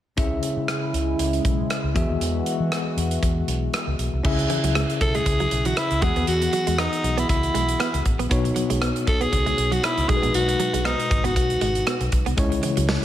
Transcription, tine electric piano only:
0.17 C#3 C#4 E4 G#4 E5
1.94 E3 B3 F#4 G#4 E5
4.24 C#3 C#4 E4 G#4 E5
6.02 E3 B3 F#4 G#4 F#5
8.30 B2 B3 D#4 F#4 C#5
10.08 B2 G#3 D#4 F#4 A4
10.16 B4
12.37 C#3 G#3 C#4 E4 C#5

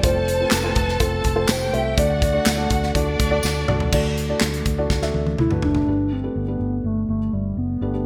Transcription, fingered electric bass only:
0.03 F1
0.52 F1
0.76 F1
1.00 F1
1.24 F1
1.49 F1
1.73 C2
1.98 D2
2.46 D2
2.70 D2
2.95 D2
3.19 D2
3.44 D2
3.68 C2
3.93 D2
4.41 D2
4.66 D2
4.90 D2
5.15 D2
5.39 D2
5.63 F#1
5.87 G1
6.36 G1
6.60 G1
6.84 G1
7.09 G1
7.33 G1
7.57 F#1
7.81 G1

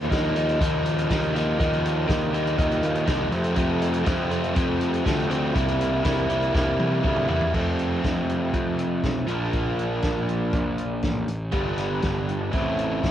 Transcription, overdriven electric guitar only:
Already playing: D#4
0.09 D#3 F3 A#3 D#4
0.36 D#3 F3 A#3 D#4
0.60 D#3 F3 A#3 D#4
1.09 D#3 F3 A#3 D#4
1.34 D#3 F3 A#3 D#4
1.58 D#3 F3 A#3 D#4
2.07 D#3 F3 A#3 D#4
2.33 D#3 F3 A#3 D#4
2.58 D#3 F3 A#3 D#4
3.07 D#3 F3 A#3 D#4
3.30 F2 C3 F3 A3 C4
3.55 F2 C3 F3 A3 C4
4.05 F2 C3 F3 A3 C4
4.30 F2 C3 F3 A3 C4
4.54 F2 C3 F3 A3 C4
5.04 F2 C3 F3 A3 C4
5.29 F2 C3 F3 A3 C4
5.54 C3 G3 A#3 E4
6.04 C3 G3 A#3 E4
6.29 C3 G3 A#3 E4
6.54 C3 G3 A#3 E4
7.03 C3 G3 A#3 E4
7.28 C3 G3 A#3 E4
7.52 F2 C3 F3 A3 C4
9.27 A#2 F3 A#3 D4
11.52 G2 D3 G3 B3 D4
12.52 A2 E3 A3 C4 E4

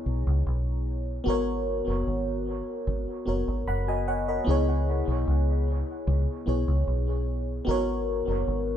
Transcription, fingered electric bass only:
0.06 B1
0.27 C#2
0.46 B1
1.27 G#1
1.87 F#1
2.07 G#1
2.87 G#1
3.27 F#1
3.48 G#1
3.67 F#1
4.47 C#2
5.08 B1
5.27 C#2
6.07 C#2
6.47 B1
6.68 C#2
6.87 B1
7.67 G#1
8.28 F#1
8.47 G#1

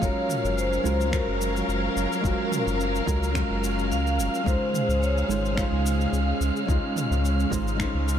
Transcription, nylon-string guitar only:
0.00 G#3 C#4 F4 F#4
0.05 A#4
0.83 G#3 C#4 F4 F#4 A#4
1.10 G#3 C#4 F4
1.14 F#4 A#4
2.21 G#3 C#4 F4
2.25 F#4 A#4
3.06 G#3 C#4 F4 F#4 A#4
3.32 G#3 C#4 F4
3.37 F#4 A#4
4.43 G#3 C#4 D#4
4.48 F4 C5
5.28 G#3 C#4 D#4 F4 C5
5.55 G#3 C#4 D#4
5.59 F4 C5
6.66 G#3 C#4 D#4
6.70 F4 C5
7.50 G#3 C#4 D#4 F4 C5
7.76 G#3 C#4 D#4
7.81 F4 C5

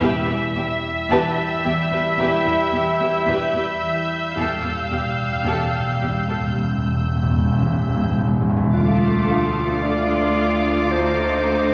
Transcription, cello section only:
0.01 E2
0.28 E2
0.56 E2
1.10 E2
1.65 E2
1.92 E2
2.18 E2
2.45 E2
2.72 E2
3.00 E2
3.26 E2
3.55 E2
4.36 E2
4.64 E2
4.91 E2
5.45 E2
6.01 E2
6.28 E2
8.74 D2

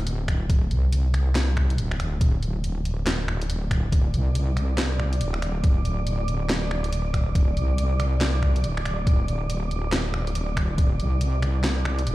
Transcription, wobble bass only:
Already playing: D1
0.71 C2
1.78 D1
2.21 D1
4.14 C2
5.21 D1
5.64 D1
7.57 C2
8.64 D1
9.07 D1
11.00 C2
12.07 D1

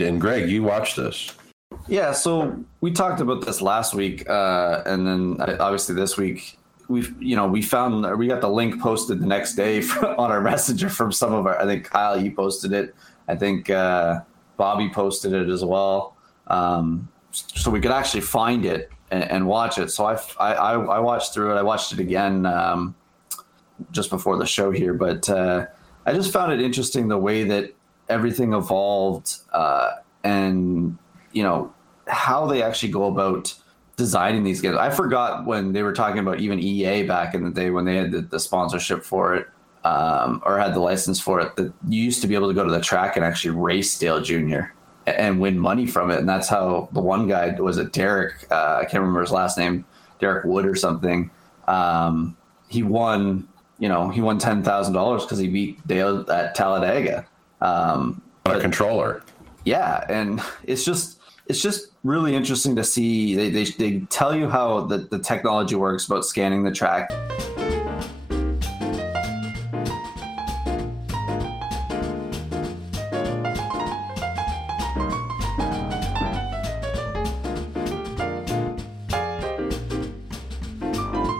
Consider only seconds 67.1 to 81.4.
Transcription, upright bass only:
Already playing: A#1
67.38 C2
67.56 muted upright bass stroke
67.68 D2
67.99 C#2
68.30 C2
68.61 G2
68.92 F2
69.24 A2
69.54 A#2
69.86 F2
70.04 muted upright bass stroke
70.16 D2
70.48 C2
70.79 A#1
71.10 G#1
71.40 A#1
71.71 C2
71.89 muted upright bass stroke
72.00 D2
72.32 D#2
72.62 F2
72.93 G#2
73.25 A#2
73.55 G#2
73.73 muted upright bass stroke
73.86 G2
74.17 F2
74.47 D#2
74.78 C2
75.09 A#1
75.39 G1
75.72 E1
76.02 F#1
76.32 G1
76.63 A1
76.93 A#1
77.05 G#1
77.14 F1
77.24 C2
77.56 D2
77.86 D#2
77.96 D2
78.07 A#1
78.16 F2
78.47 A#2
78.66 muted upright bass stroke
78.77 G#2
79.09 F2
79.39 C2
79.70 A#1
80.00 G1
80.30 C2
80.62 F1
80.93 G1
81.24 A1

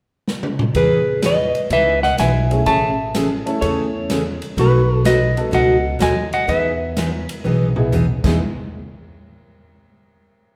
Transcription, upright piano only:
2.51 A3 C#4 E4 G#4
3.45 A3 C#4 E4 A4
5.36 B3 D#4 F#4 A4
7.76 B3 D#4 E4 G#4
8.24 G#3 B3 D#4 E4 G#4

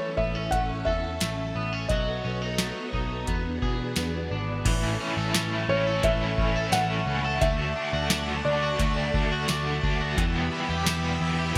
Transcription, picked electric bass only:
0.18 A1
0.52 A1
0.87 E2
1.21 A1
1.56 A1
1.90 B1
2.25 B1
2.93 B1
3.28 E2
3.62 B2
3.97 E2
4.31 G#1
4.66 A1
5.17 A1
5.34 A1
5.69 A1
6.04 A1
6.38 A1
6.72 A1
7.06 C#2
7.42 D2
7.93 D2
8.10 D2
8.45 D2
8.79 D2
9.14 D2
9.49 D2
9.84 D2
10.18 E2
10.69 E2
10.86 E2
11.21 E2

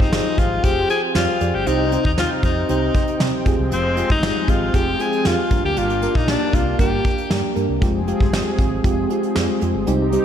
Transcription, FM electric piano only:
Already playing: F4 G4 G#4 C5
0.12 F4 G4 G#4 C5
0.38 F4 G4 G#4 C5
0.63 F4 G4 G#4 C5
0.89 F4 G4 G#4 C5
1.15 F4 G4 G#4 C5
1.40 F4 G4 G#4 D5
1.66 C3 C4 D#4 G4 C5
1.92 C4 D#4 G4 C5
2.17 C4 D#4 G4 C5
2.43 C4 D#4 G4 C5
2.69 C4 D#4 G4 C5
2.94 C4 D#4 G4 C5
3.20 C4 D#4 G4 C5
3.46 C4 F4 G4 G#4
3.97 C4 F4 G4 G#4
4.22 C4 F4 G4 G#4
4.48 C4 F4 G4 G#4
4.73 C4 F4 G4 G#4
4.99 C4 F4 G4 G#4
5.25 C4 F4 G4 G#4
5.50 G2 A#3 D4 G4 A#4
6.02 A#3 D4 G4 A#4
6.27 A#3 D4 G4 A#4
6.53 A#3 D4 G4 A#4
6.79 A#3 D4 G4 A#4
7.04 A#3 D4 G4 A#4
7.30 A#3 D4 G4 A#4
7.55 A#3 D4 G4 A#4
7.81 G#3 C4 F4 G4
8.07 G#3 C4 F4 G4
8.33 G#3 C4 F4 G4
8.58 G#3 C4 F4 G4
8.84 G#3 C4 F4 G4
9.10 G#3 C4 F4 G4
9.35 G#3 C4 F4 G4
9.61 G#3 C4 F4 G4
9.87 C3 G3 C4 D#4 G4
10.12 G3 C4 D#4 G4

